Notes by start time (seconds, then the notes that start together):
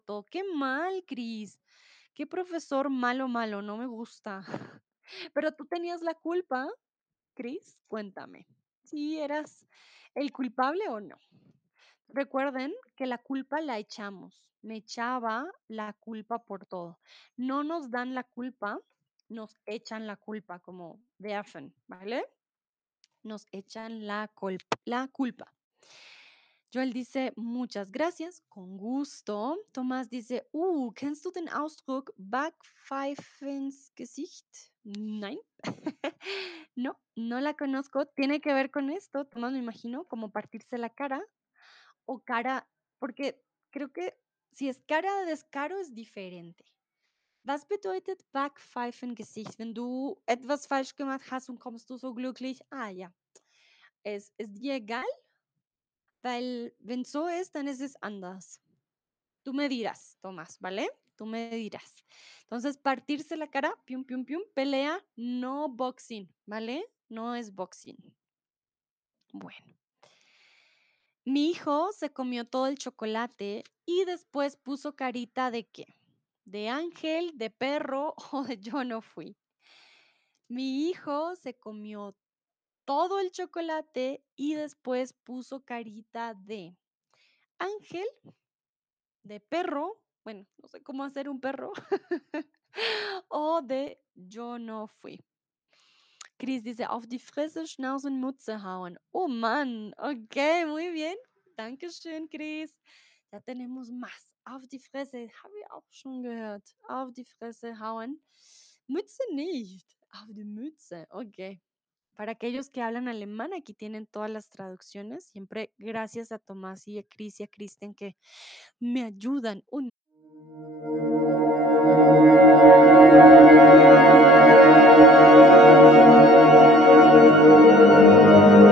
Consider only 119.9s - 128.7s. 120.05 D#4
120.10 A#4
120.34 F5
120.70 C#5
120.75 F#5
126.67 G#3
126.96 G#4
127.06 C5
127.12 D#5